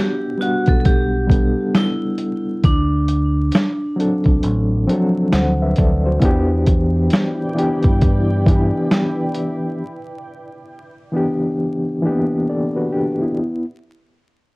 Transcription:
Already playing: B3 D4 F#4 G4
0.38 G3 B3 D4 F#4
0.42 F#5, closed hi-hat
0.66 B1 A4, kick, closed hi-hat
0.80 A4
0.85 G4, kick, closed hi-hat
1.27 G3 B3 D4, kick
1.31 A4, closed hi-hat
1.75 E4, snare, closed hi-hat
2.18 closed hi-hat
2.64 D2 D4, kick, closed hi-hat
3.08 closed hi-hat
3.52 snare, closed hi-hat
3.96 F#3 C4 D4, closed hi-hat
4.01 A4
4.24 C2, kick, closed hi-hat
4.43 A1, closed hi-hat
4.86 F3 C4 D4, closed hi-hat
4.91 F#3 A4
5.32 D2 C5 F#5, snare, closed hi-hat
5.62 B4 E5
5.76 D2 A4 D5, kick, closed hi-hat
6.06 F#4 C5
6.20 E2 E3 B3 D4 E4 B4 D5 G5, kick, closed hi-hat
6.25 G4
6.66 kick, closed hi-hat
7.10 snare, closed hi-hat
7.54 E3 B3 D4
7.58 G4, closed hi-hat
7.83 G2, kick, closed hi-hat
8.01 kick, closed hi-hat
8.46 E3 B3 D4, kick, closed hi-hat
8.51 G4
8.91 snare, closed hi-hat
9.34 closed hi-hat
11.12 E3 B3 D4
11.16 G4
12.02 E3 A#3 D4
12.07 B3 G4
12.49 A4 D5
12.76 F#4 B4
12.92 D4 G4
13.21 B3 E4

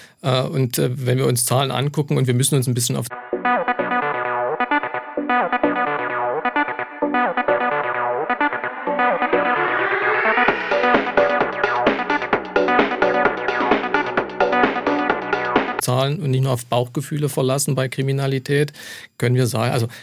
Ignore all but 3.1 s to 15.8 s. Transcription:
3.33 F#3 B3 D4
3.45 B3
3.56 E3
3.68 B3
3.79 B2 F#3 B3 D4
3.91 B3
4.02 D3
4.14 B2
4.25 B2
4.48 E3
4.60 B3
4.71 D4
4.83 B2
4.94 B2
5.17 F#3 B3 D4
5.29 B3
5.40 E3
5.52 B3
5.63 B2 F#3 B3 D4
5.76 B3
5.87 D3
5.99 B2
6.10 B2
6.33 E3
6.45 B3
6.56 D4
6.68 B2
6.79 B2, riser
7.02 F#3 B3 D4
7.14 B3
7.25 E3
7.37 B3
7.48 B2 F#3 B3 D4
7.60 B3
7.71 D3
7.83 B2
7.94 B2
8.17 E3
8.30 B3
8.41 D4
8.53 B2
8.64 B2
8.87 F#3 B3 D4
8.99 B3
9.10 E3
9.22 B3
9.33 B2 F#3 B3 D4
9.45 B3
9.56 D3
9.68 B2
9.79 B2
9.91 B2
10.02 B2
10.14 B2
10.25 A3
10.37 B3
10.48 B2 F#3, kick, cross-stick, closed hi-hat, crash
10.60 B1, closed hi-hat
10.71 F#3 B3 D4, cross-stick, open hi-hat
10.83 B1 B3, closed hi-hat
10.94 E3, kick, cross-stick, snare, closed hi-hat
11.06 B1 B3, closed hi-hat
11.17 B1 B2 F#3 B3 D4, cross-stick, snare, open hi-hat
11.29 B1 B3, closed hi-hat
11.40 D3, kick, cross-stick, closed hi-hat
11.52 B1 B2, closed hi-hat
11.63 B2, cross-stick, open hi-hat
11.76 B1, closed hi-hat
11.87 E3, kick, cross-stick, snare, closed hi-hat
11.99 B1 B3, closed hi-hat
12.10 B1 D4, cross-stick, open hi-hat
12.22 B1 B2, closed hi-hat
12.33 B2, kick, cross-stick, closed hi-hat
12.45 B1, closed hi-hat
12.56 F#3 B3 D4, cross-stick, open hi-hat
12.68 B1 B3, closed hi-hat
12.79 E3, kick, cross-stick, snare, closed hi-hat
12.91 B1 B3, closed hi-hat
13.02 B1 B2 F#3 B3 D4, cross-stick, open hi-hat
13.14 B1 B3, closed hi-hat
13.25 D3, kick, cross-stick, closed hi-hat
13.37 B1 B2, closed hi-hat
13.48 B2, cross-stick, open hi-hat
13.60 B1, snare, closed hi-hat
13.71 E3, kick, cross-stick, snare, closed hi-hat
13.83 B1 B3, closed hi-hat
13.94 B1 D4, cross-stick, open hi-hat
14.06 B1 B2, closed hi-hat
14.17 B2, kick, cross-stick, closed hi-hat
14.29 B1, closed hi-hat
14.40 F#3 B3 D4, cross-stick, open hi-hat
14.52 B1 B3, closed hi-hat
14.63 E3, kick, cross-stick, snare, closed hi-hat
14.76 B1 B3, closed hi-hat
14.87 B1 B2 F#3 B3 D4, cross-stick, snare, open hi-hat
14.99 B1 B3, closed hi-hat
15.10 D3, kick, cross-stick, closed hi-hat
15.22 B1 B2, closed hi-hat
15.33 B2, cross-stick, open hi-hat
15.45 B1, closed hi-hat
15.56 E3, kick, cross-stick, snare, closed hi-hat
15.68 B1 B3, closed hi-hat

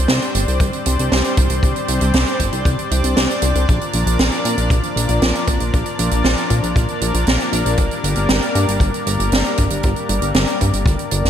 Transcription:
Already playing: G3 C4 D4 C5 D5
0.08 C2, snare, closed hi-hat
0.22 closed hi-hat
0.35 G1, closed hi-hat
0.48 C2, closed hi-hat
0.60 C2, kick, closed hi-hat
0.73 closed hi-hat
0.86 C2, closed hi-hat
0.99 C2, closed hi-hat
1.12 C2, snare, closed hi-hat
1.24 closed hi-hat
1.37 C2, kick, closed hi-hat
1.50 C2, closed hi-hat
1.63 C2, kick, closed hi-hat
1.76 closed hi-hat
1.88 C2, closed hi-hat
2.01 C2, closed hi-hat
2.13 C2, snare, closed hi-hat
2.27 closed hi-hat
2.40 G1, kick, closed hi-hat
2.53 C2, closed hi-hat
2.65 C2, kick, closed hi-hat
2.79 closed hi-hat
2.91 C2, closed hi-hat
3.04 C2, closed hi-hat
3.17 C2, snare, closed hi-hat
3.31 closed hi-hat
3.42 C2, closed hi-hat
3.55 C2, closed hi-hat
3.68 A#1 F3 A#3 A#4, kick, closed hi-hat
3.81 closed hi-hat
3.93 A#1, closed hi-hat
4.06 A#1, closed hi-hat
4.19 A#1, snare, closed hi-hat
4.32 closed hi-hat
4.45 A#2, closed hi-hat
4.58 A#1, closed hi-hat
4.70 A#1, kick, closed hi-hat
4.83 closed hi-hat
4.96 A#1, closed hi-hat
5.09 A#1, closed hi-hat
5.22 A#1, snare, closed hi-hat
5.35 closed hi-hat
5.47 A#1, kick, closed hi-hat
5.60 A#1, closed hi-hat
5.74 A#1, kick, closed hi-hat
5.86 closed hi-hat
5.99 A#1, closed hi-hat
6.11 A#1, closed hi-hat
6.24 A#1, snare, closed hi-hat
6.38 closed hi-hat
6.50 A#2, kick, closed hi-hat
6.63 A#1, closed hi-hat
6.76 A#1, kick, closed hi-hat
6.88 closed hi-hat
7.01 A#1, closed hi-hat
7.14 A#1, closed hi-hat
7.27 A#1, snare, closed hi-hat
7.40 closed hi-hat
7.53 A#1, closed hi-hat
7.65 A#1, closed hi-hat
7.77 G1 G3, kick, closed hi-hat
7.91 closed hi-hat
8.04 G1, closed hi-hat
8.16 G1, closed hi-hat
8.29 G1, snare, closed hi-hat
8.42 closed hi-hat
8.55 G2, closed hi-hat
8.68 G1, closed hi-hat
8.80 G1, kick, closed hi-hat
8.94 closed hi-hat
9.07 G1, closed hi-hat
9.19 G1, closed hi-hat
9.32 G1, snare, closed hi-hat
9.44 closed hi-hat
9.57 G1, kick, closed hi-hat
9.70 G1, closed hi-hat
9.83 G1, kick, closed hi-hat
9.96 closed hi-hat
10.09 G1, closed hi-hat
10.22 G1, closed hi-hat
10.34 G1, snare, closed hi-hat
10.47 closed hi-hat
10.61 G2, kick, closed hi-hat
10.73 G1, closed hi-hat
10.86 G1, kick, closed hi-hat
10.99 closed hi-hat
11.11 G1, closed hi-hat
11.25 G1, snare, closed hi-hat

